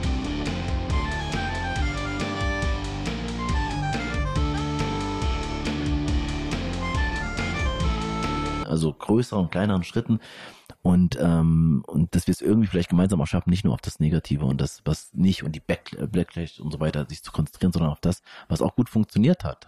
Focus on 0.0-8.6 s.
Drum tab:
RD |xxxxxxxx|xxxxxxxx|xxxxxxxx|xxxxxxxx|
SD |--o---o-|--o---o-|--o---o-|--o---o-|
BD |o--oo---|o--oo---|o--oo---|o--oo---|

RD |xxxxxxxx|
SD |--o---o-|
BD |o--oo---|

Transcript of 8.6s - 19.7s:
also größeren und kleineren Schritten und ähm, und dass wir es irgendwie vielleicht gemeinsam auch schaffen, nicht nur auf das Negative und das was nicht und die Back Backlash und so weiter sich zu konzentrieren, sondern auf das, was auch gut funktioniert hat.